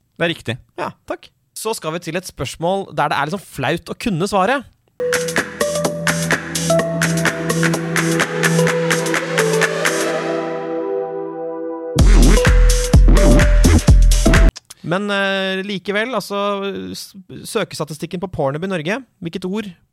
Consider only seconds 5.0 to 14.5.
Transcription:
Already playing: analog synth pad E3 E4 G4 B4, riser
5.14 clap, open hi-hat, shaker
5.21 closed hi-hat
5.28 closed hi-hat, shaker
5.37 kick, clap, closed hi-hat, shaker
5.61 synth pluck D5, cross-stick, open hi-hat, shaker
5.75 synth pluck D5, closed hi-hat, shaker
5.85 kick, closed hi-hat, shaker
6.08 clap, open hi-hat, shaker
6.22 closed hi-hat, shaker
6.32 kick, clap, closed hi-hat, shaker
6.55 open hi-hat, shaker
6.70 synth pluck E5, closed hi-hat, shaker
6.79 kick, cross-stick, closed hi-hat, shaker
7.03 clap, open hi-hat, shaker
7.10 closed hi-hat
7.17 closed hi-hat, shaker
7.26 kick, clap, closed hi-hat, shaker
7.50 cross-stick, open hi-hat, shaker
7.64 clap, closed hi-hat, shaker
7.74 kick, closed hi-hat, shaker
7.97 clap, open hi-hat, shaker
8.11 closed hi-hat, shaker
8.21 kick, clap, closed hi-hat, shaker
8.44 clap, open hi-hat, shaker
8.59 synth pluck B4, closed hi-hat, shaker
8.68 synth pluck B4, kick, clap, closed hi-hat, shaker
8.92 clap, open hi-hat, shaker
8.99 closed hi-hat
9.06 closed hi-hat, shaker
9.15 kick, clap, closed hi-hat, shaker
9.39 synth pluck A4, clap, open hi-hat, shaker
9.53 synth pluck A4, closed hi-hat, shaker
9.63 kick, clap, closed hi-hat, shaker
9.86 clap, open hi-hat, shaker
10.01 closed hi-hat, shaker
11.99 wobble bass E1, analog synth pad E4 G4 B4, kick, closed hi-hat, crash, shaker
12.13 snare, closed hi-hat
12.23 open hi-hat, shaker
12.37 synth pluck B4, snare, closed hi-hat, shaker
12.46 synth pluck B4, kick, cross-stick, snare, clap, closed hi-hat, shaker
12.70 open hi-hat, shaker
12.84 closed hi-hat, shaker
12.93 kick, closed hi-hat, shaker
13.08 wobble bass E1
13.17 synth pluck D5, cross-stick, open hi-hat, shaker
13.31 synth pluck D5, snare, closed hi-hat, shaker
13.40 kick, snare, clap, closed hi-hat, shaker
13.54 snare
13.64 wobble bass E2, open hi-hat, shaker
13.79 snare, closed hi-hat, shaker
13.88 kick, closed hi-hat, shaker
14.02 closed hi-hat
14.11 snare, open hi-hat, shaker
14.26 wobble bass E1, synth pluck E5, snare, closed hi-hat, shaker
14.35 kick, cross-stick, snare, clap, closed hi-hat, shaker

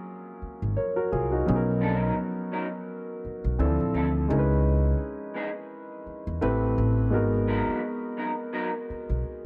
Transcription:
Already playing: grand piano F#3 A#3 C#4 F4 G#4
0.42 muted upright bass stroke
0.62 upright bass G#1
0.77 grand piano A#4 C#5
0.96 grand piano F#4 A#4
1.12 upright bass C2, grand piano F4 G#4
1.32 grand piano D#4 F#4
1.46 upright bass B1, grand piano F#3 B3 C#4 D#4 G#4
1.55 grand piano A#4
1.81 clean electric guitar F3 C4 D4 A4
1.95 clean electric guitar F#3 C#4 D#4 A#4
2.52 clean electric guitar F#3 C#4 D#4 A#4
3.25 muted upright bass stroke
3.44 upright bass B1
3.59 upright bass D2, grand piano E3 C4 D4 E4 A4
3.65 grand piano F3
3.80 upright bass A1
3.94 upright bass D2, clean electric guitar F3 C4 E4 A4
4.28 upright bass C#2, grand piano G#3 C#4 D#4 E4 A#4
4.38 grand piano B4
5.34 clean electric guitar E3 B3 D#4 G#4
6.07 muted upright bass stroke
6.27 upright bass E2
6.41 upright bass A1, grand piano A3 C4 E4 G4 B4
6.78 upright bass A1
7.10 upright bass G#1, grand piano G#3 B3 D#4 F#4 A#4
7.48 clean electric guitar F#3 B3 D#4 A#4
7.69 muted upright bass stroke
8.17 clean electric guitar F#3 B3 D#4 A#4
8.53 clean electric guitar F#3 B3 D#4 A#4
8.90 muted upright bass stroke
9.09 upright bass B1

